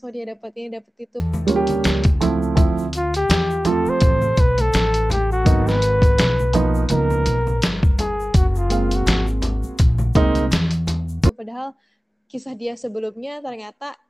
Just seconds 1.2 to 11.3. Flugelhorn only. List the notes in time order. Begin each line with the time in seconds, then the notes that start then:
2.96 F4
3.16 G4
3.67 A4
3.89 C5
4.40 B4
4.61 A4
5.12 G4
5.32 F#4
5.68 B4
6.91 A#4
8.00 G#4
8.36 F#4
8.49 F#4
8.58 F4
8.95 F#4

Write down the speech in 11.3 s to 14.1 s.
Padahal kisah dia sebelumnya ternyata